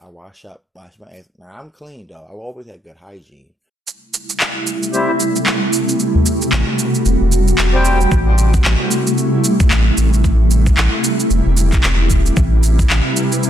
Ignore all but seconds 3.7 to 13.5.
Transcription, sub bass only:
6.53 6.63 A1 loud
7.05 7.16 E1 medium
7.21 7.53 E1 medium
7.58 8.06 E1 medium
8.12 8.59 A1 medium
8.65 8.76 A1 loud
9.71 9.91 A1 loud
9.97 10.72 A1 medium
10.77 10.88 A1 loud
11.30 11.41 E1 medium
11.46 11.78 E1 medium
11.83 12.31 E1 medium
12.37 12.84 A1 medium
12.90 13.00 A1 loud

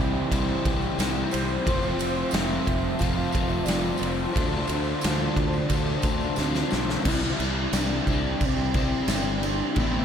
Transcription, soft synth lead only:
1.32 2.35 C5 loud
2.33 3.01 E5 loud
3.00 3.50 F5 loud
3.49 3.66 E5 medium
3.64 3.99 D5 medium
3.98 6.36 C5 medium
6.39 7.09 C4 loud
7.07 7.76 E4 loud
7.75 8.08 D4 loud
8.10 8.46 D4 loud
8.44 9.12 C4 loud
9.11 9.80 D4 loud
9.78 10.04 B3 loud

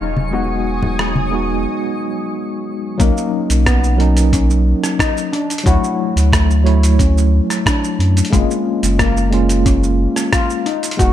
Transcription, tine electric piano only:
0.31 1.28 G#3 medium
0.31 1.29 B3 medium
0.31 1.29 D#4 medium
0.31 1.30 F#4 medium
1.31 1.65 G#3 medium
1.31 1.66 B3 medium
1.31 1.66 D#4 medium
1.31 1.67 F#4 medium
2.98 3.95 F#3 medium
2.98 3.95 A#3 medium
2.98 3.96 C#4 medium
2.98 3.96 D#4 loud
3.97 5.30 F#3 medium
3.97 5.31 C#4 medium
3.97 5.32 D#4 medium
3.97 5.30 A#4 medium
5.64 6.61 F#3 medium
5.64 6.62 A3 medium
5.64 6.63 E4 loud
5.64 6.62 C#5 medium
6.64 8.28 F#3 medium
6.64 8.28 A3 medium
6.64 8.29 E4 medium
6.64 8.29 C#5 medium
8.30 9.28 G#3 medium
8.30 9.28 A#3 medium
8.30 9.29 C#4 medium
8.30 9.29 F4 loud
9.30 10.63 G#3 medium
9.30 10.64 A#3 medium
9.30 10.64 C#4 medium
9.30 10.65 F4 medium
10.97 11.12 G#3 medium
10.97 11.12 B3 medium
10.97 11.12 D#4 medium
10.97 11.12 F#4 loud

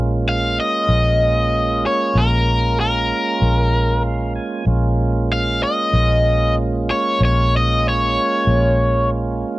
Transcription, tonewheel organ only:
0.00 4.63 G#3 medium
0.00 4.64 A#3 medium
0.00 4.65 C#4 medium
0.00 4.65 F4 medium
4.03 4.34 F5 medium
4.36 4.65 G#5 medium
4.64 9.59 G#3 medium
4.64 9.59 A#3 medium
4.64 9.59 C#4 medium
4.64 9.59 F4 medium

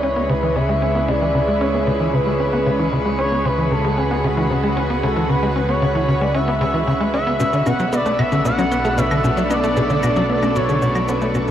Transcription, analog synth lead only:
0.03 0.31 C#5 loud
0.29 0.57 B4 loud
0.55 1.10 E5 loud
1.08 1.62 D5 loud
1.61 2.15 C#5 loud
2.14 2.39 B4 loud
2.40 2.89 B4 medium
3.19 3.47 C#5 loud
3.46 3.73 B4 loud
3.71 3.99 A4 loud
3.98 4.77 G#4 medium
5.04 5.28 A4 medium
5.30 5.71 B4 loud
5.69 6.23 C#5 loud
6.22 6.36 D5 loud
6.35 7.13 E5 loud
7.14 7.68 E5 loud
7.66 7.92 F#5 loud
7.93 8.17 D5 loud
8.19 8.43 E5 loud
8.45 8.99 F#5 loud
8.98 9.50 E5 loud
9.50 10.57 D5 loud
10.56 11.10 C#5 loud
11.08 11.48 B4 medium

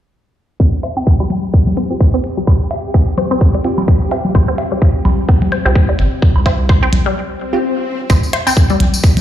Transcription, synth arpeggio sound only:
0.60 0.64 C4 medium
0.83 0.90 C5 medium
0.97 1.00 C4 medium
1.20 1.25 G3 medium
1.77 1.81 C4 medium
2.01 2.07 C5 medium
2.14 2.17 C4 medium
2.37 2.42 G3 medium
2.94 2.99 C4 medium
3.18 3.24 C5 medium
3.31 3.34 C4 loud
3.54 3.59 G3 medium
4.11 4.16 C4 medium
4.35 4.41 C5 medium
4.48 4.52 C4 medium
4.72 4.77 G3 medium
5.29 5.33 C4 medium
5.52 5.59 C5 medium
5.65 5.69 C4 loud
5.89 5.94 G3 medium
6.46 6.50 C4 medium
6.69 6.76 C5 medium
6.83 6.86 C4 loud
7.06 7.11 G3 medium
8.10 8.14 C4 medium
8.33 8.40 C5 medium
8.47 8.50 C4 loud
8.70 8.75 G3 medium

